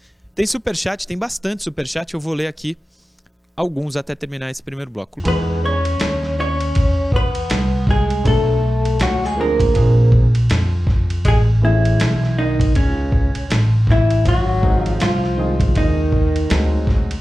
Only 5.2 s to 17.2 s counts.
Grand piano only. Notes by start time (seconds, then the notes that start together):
5.24 E3 G#3 B3 D#4 G#4
8.24 F#3 A3 B3 D4 A4
9.37 F3 A#3 C4 D4 G#4
9.74 F3 A#3 C4 D4 G#4
11.62 E3 A3 B3 C#4 G#4
14.61 F#3 G#3 C4 D#4 G#4
15.37 D#3 G#3 C4 D#4 G#4
16.49 F#3 G#3 C4 D#4 F#4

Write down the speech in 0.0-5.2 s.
Tem superchat, tem bastante superchat, eu vou ler aqui alguns até terminar esse primeiro bloco.